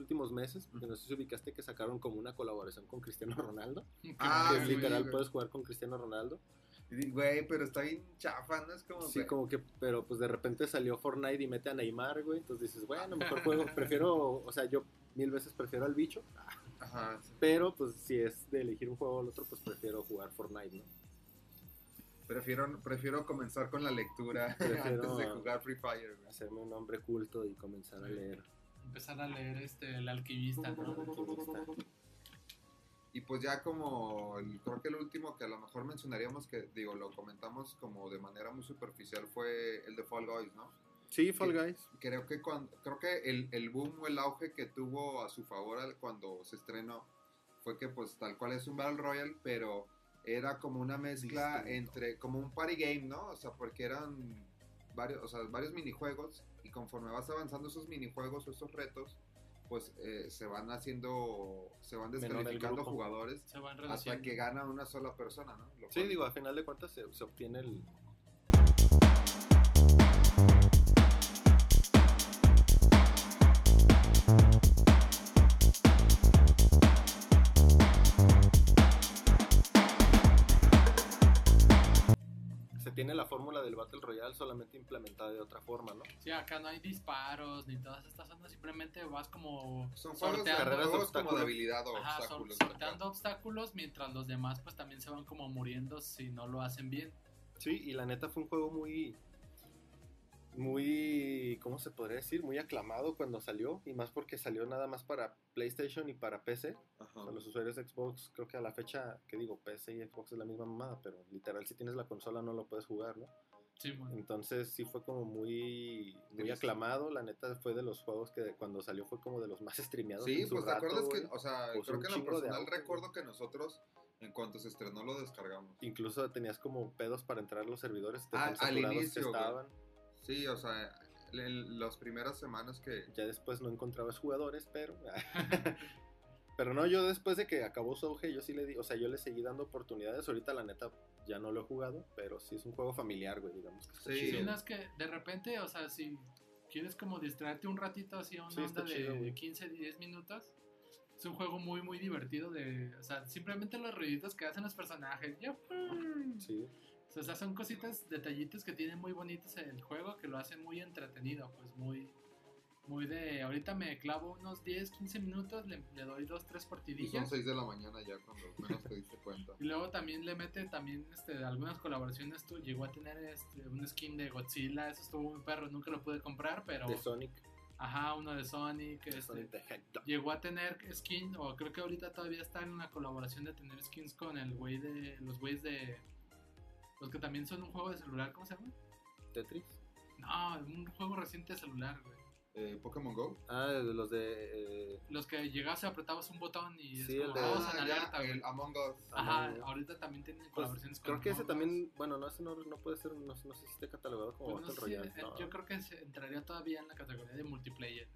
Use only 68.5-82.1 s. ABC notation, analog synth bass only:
X:1
M:4/4
L:1/16
Q:"Swing 16ths" 1/4=123
K:Gmix
V:1 name="Analog synth bass" clef=bass
D,, z A,,, D,, z6 D,,3 G,,, z G,,- | G,,2 D,,, G,,, z6 D,,, z4 z | A,,, z E,,, A,,, z6 A,,,3 A,,, z A,,- | A,,2 E,,, A,,, z4 A,,, z A,,, z2 A,,, z A,,, |
D,, z A,,, D,, z6 D,,3 G,,, z G,,- | G,,2 D,,, G,,, z4 G,,, z G,,, z3 F,,, z | A,,, z E,,, A,,, z6 A,,,3 A,,, z A,, |]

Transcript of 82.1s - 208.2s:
Se tiene la fórmula del Battle Royale solamente implementada de otra forma, ¿no? Sí, acá no hay disparos ni todas estas zonas, simplemente vas como Son sorteando, carreras de juegos como de obstáculos. habilidad o Ajá, sor- obstáculos. sorteando obstáculos mientras los demás pues también se van como muriendo si no lo hacen bien. Sí, y la neta fue un juego muy... Muy... ¿Cómo se podría decir? Muy aclamado cuando salió. Y más porque salió nada más para PlayStation y para PC. Ajá. O sea, los usuarios de Xbox, creo que a la fecha, que digo, PC y Xbox es la misma mamada, pero literal si tienes la consola no lo puedes jugar, ¿no? Sí, bueno. Entonces sí fue como muy, muy aclamado, la neta fue de los juegos que cuando salió fue como de los más streameados. Sí, pues te acuerdas que, o sea, Puso creo que en lo personal recuerdo que nosotros, en cuanto se estrenó, lo descargamos. Incluso tenías como pedos para entrar a los servidores de Ah, al inicio, que güey. Sí, o sea, en las primeras semanas que... Ya después no encontrabas jugadores, pero... pero no, yo después de que acabó su auge, yo sí le di, o sea, yo le seguí dando oportunidades. Ahorita la neta ya no lo he jugado, pero sí es un juego familiar, güey, digamos que Sí. Sí, no, es que de repente, o sea, si quieres como distraerte un ratito así a una Sí, onda chido, de güey. 15, 10 minutos, es un juego muy, muy divertido de, o sea, simplemente los ruiditos que hacen los personajes, ya, ¡pum! Sí. O sea, son cositas, detallitos que tienen muy bonitos en el juego que lo hacen muy entretenido, pues muy, muy de, ahorita me clavo unos 10, 15 minutos, le, le doy dos, tres Y son partidillas. 6 de la mañana ya cuando menos te diste cuenta. Y luego también le mete también este, algunas colaboraciones. Tú, llegó a tener este, un skin de Godzilla. Eso estuvo muy perro. Nunca lo pude comprar, pero. De Sonic. Ajá, uno de Sonic. de este, Sonic the Hedgehog. llegó a tener skin. O creo que ahorita todavía está en una colaboración de tener skins con el güey de. Los güeyes de. Los que también son un juego de celular. ¿Cómo se llama? Tetris. No, un juego reciente de celular, güey. Eh, Pokémon Go. Ah, de los de. eh, Los que llegabas y apretabas un botón y es Sí, como, el de- todos en Ah, alerta, ya, güey. el Among Us. Ajá, Among Us. ahorita también tienen pues, colaboraciones con creo que ese también. Bueno, no, ese no, no puede ser. No, no sé si esté catalogado como Pues no sé, Royale. eh, no, Yo creo que se entraría todavía en la categoría de multiplayer.